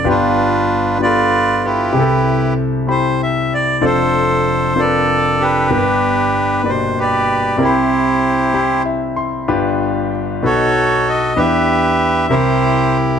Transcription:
<<
  \new Staff \with { instrumentName = "Accordion" } { \time 6/8 \key c \major \tempo 4. = 64 << { b'4. d''4 b'8~ | b'4 r8 c''8 e''8 d''8 | c''4. d''4 b'8~ | b'4. c''8 d''4 |
c''2 r4 | r4. des''4 dis''8 | e''4. c''4 r8 | } \\ { <d' f'>4. <f' b'>4 <e' g'>8~ | <e' g'>4 r2 | a'4. a'4 <d' g'>8~ | <d' g'>4. r8 <g' b'>4 |
<e' g'>2 r4 | r4. <fis' a'>4. | <g' b'>4. <e' g'>4. | } >> }
  \new Staff \with { instrumentName = "Grand piano" } { \time 6/8 \key c \major << { r2. | r2. | r2. | r2. |
r2 e''8 c'''8 | r2. | r2. | } \\ { <b d' f' g'>4 r8 <b d' f' g' a'>4 r8 | <c' e' g' aes' a'>4 r8 <c' e' g' b''>4 r8 | <c' d' f' a'>4 r8 <c' d' f' bes' b'>4 r8 | <b d' g' bes' b'>4 r8 <b, bes d' g' d''>4 r8 |
<c' e' g' bes' b''>4 r8 <c' e' g' b''>4 r8 | <d' f' g' b'>4 r8 <dis' fis' a' b'>4 r8 | <d' e' g' b'>4 r8 <c' e' g' bes'>4 r8 | } >> }
  \new Staff \with { instrumentName = "Grand piano" } { \clef bass \time 6/8 \key c \major <g,, g,>2. | <c, c>2. | <f,, f,>2. | <g,, g,>2. |
<c, c>2. | <g,, g,>4. <b,, b,>4. | <e, e>4. <c, c>4. | }
>>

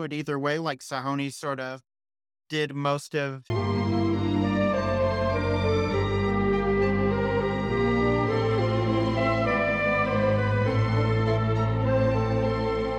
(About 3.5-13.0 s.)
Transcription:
<<
  \new Staff \with { instrumentName = "Violin section" } { \time 4/4 \key g \dorian \tempo 4 = 101 c'''4 bes''4 a''8 c'''8 d'''4 | bes''8 bes''8 g''8 a''8 bes''2 | c'''4 c'''4 b''8 b''4. | c'''4 c'''8 bes''8 a''4 c'''4 | }
  \new Staff \with { instrumentName = "Clarinet" } { \time 4/4 \key g \dorian g'8 e'8 d'8 d''8 c''8 r8 bes'8 a'8 | g'2 bes'8 g'8 g'4 | a'8 f'8 e'8 e''8 d''4 c''8 b'8 | a'4. r8 c''8 a'8 a'4 | }
  \new Staff \with { instrumentName = "Viola section" } { \time 4/4 \key g \dorian g'8 e'8 d'8 d''8 c''4 bes'8 a'8 | g'2 bes'8 g'8 g'4 | a'8 f'8 e'8 e''8 d''4 c''8 b'8 | a'2 c''8 a'8 a'4 | }
  \new Staff \with { instrumentName = "Violin section" } { \time 4/4 \key g \dorian bes4 bes4 a4 d'4 | c'8 bes8 bes8 c'4. bes8 d'8 | c'2 b8 b4. | c'8 d'8 e'8 c'2~ c'8 | }
  \new Staff \with { instrumentName = "Cello section" } { \clef bass \time 4/4 \key g \dorian g,2 fis,2 | g,2. bes,4 | a,2 gis,2 | a,1 | }
  \new Staff \with { instrumentName = "Double bass section" } { \clef bass \time 4/4 \key g \dorian g,,2 fis,,2 | g,,2. bes,,4 | a,,2 gis,,2 | a,,1 | }
>>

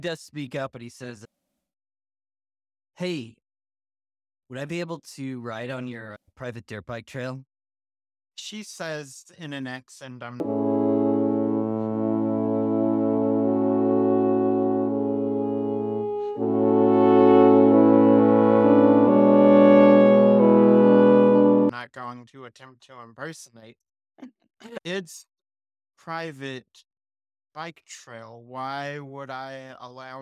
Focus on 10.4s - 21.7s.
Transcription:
<<
  \new Staff \with { instrumentName = "French horn" } { \time 12/8 \key a \major \tempo 4. = 43 gis'4 r8 a'2. r4. | a'4. b'4. cis''4. b'4. | }
  \new Staff \with { instrumentName = "French horn" } { \time 12/8 \key a \major e'4 r8 e'4. fis'4. gis'4. | fis'4. e'8 cis'8 d'2 e'8 d'8 d'8 | }
  \new Staff \with { instrumentName = "French horn" } { \time 12/8 \key a \major cis'4 r8 cis'1 r8 | cis'2. gis2. | }
  \new Staff \with { instrumentName = "French horn" } { \clef bass \time 12/8 \key a \major a,1~ a,4. r8 | a,2. b,2. | }
>>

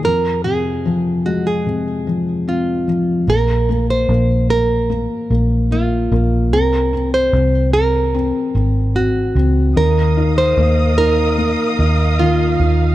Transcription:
<<
  \new Staff \with { instrumentName = "String section" } { \time 4/4 \key aes \mixolydian \tempo 4 = 74 r1 | r1 | r1 | <bes' ees'' f'' ees'''>1 | }
  \new Staff \with { instrumentName = "Nylon-string guitar" } { \time 4/4 \key aes \mixolydian bes'8 aes'4 ges'16 aes'4~ aes'16 f'4 | bes'8. c''8. bes'4. f'4 | bes'8. c''8. bes'4. ges'4 | bes'8. c''8. bes'4. f'4 | }
  \new Staff \with { instrumentName = "Felt piano" } { \time 4/4 \key aes \mixolydian f,8 c8 f8 aes8 c8 f8 c'8 f8 | bes8 bes8 bes8 bes8 bes8 bes8 bes8 bes8 | c'8 c'8 c'8 c'8 c'8 c'8 c'8 c'8 | ees8 ees'8 bes8 ees'8 bes8 ees'8 ees8 ees'8 | }
  \new Staff \with { instrumentName = "Fingered electric bass" } { \clef bass \time 4/4 \key aes \mixolydian r1 | bes,,4 bes,,4~ bes,,16 r16 bes,,4 bes,,8 | c,4 c,4~ c,16 r16 aes,,4 des,8 | ees,4 ees,4~ ees,16 r16 ees,4 ees,8 | }
>>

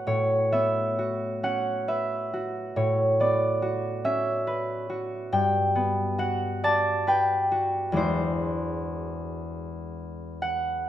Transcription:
\new Staff \with { instrumentName = "Harp" } { \time 6/8 \key a \major \tempo 4. = 45 << { <cis'' fis''>8 e''4 fis''8 e''4 | cis''8 d''4 e''4. | g''4 fis''8 a''8 g''4 | bis'2~ bis'8 fis''8 | } \\ { <a, b fis' b'>8 b8 fis'8 cis'8 b'8 fis'8 | a,8 b8 fis'8 cis'8 b'8 fis'8 | g,8 b8 fis'8 d''8 b'8 fis'8 | <e, gis d' e'>2. | } >> }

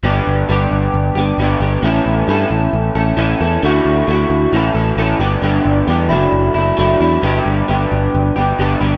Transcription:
<<
  \new Staff \with { instrumentName = "Clean electric guitar" } { \time 4/4 \key g \lydian \tempo 4 = 134 <g, d g b d' g'>4 <g b d' g'>4. <g b d' g'>8 <g, d g b d' g'>8 <g b d' g'>8 | <a, e a cis' a'>4 <e a cis' a'>4. <a cis' a'>8 <a, e a cis' a'>8 <a cis' a'>8 | <d a e' fis'>4 <d a e' fis'>4 <a, e a cis' a'>8 <a cis' a'>8 <a, e a cis' a'>8 <g, d g b d' g'>8 | <g, d g b d' g'>4 <g b d' g'>8 <fis a d' e'>4 <a d' e'>8 <fis a d' e'>8 <a d' e'>8 |
<g, d g b d' g'>4 <g b d' g'>4. <g b d' g'>8 <g, d g b d' g'>8 <g b d' g'>8 | }
  \new Staff \with { instrumentName = "Picked electric bass" } { \clef bass \time 4/4 \key g \lydian g,,8 g,,8 g,,8 g,,8 g,,8 g,,8 g,,8 g,,8 | a,,8 a,,8 g,8 a,,8 a,,8 a,,8 a,,8 e,8 | d,8 d,8 d,8 d,8 a,,8 a,,8 a,,8 g,,8 | g,,8 g,,8 e,8 fis,,8 fis,,8 fis,,8 fis,,8 e,8 |
g,,8 g,,8 g,,8 g,,8 g,,8 g,,8 g,,8 g,,8 | }
>>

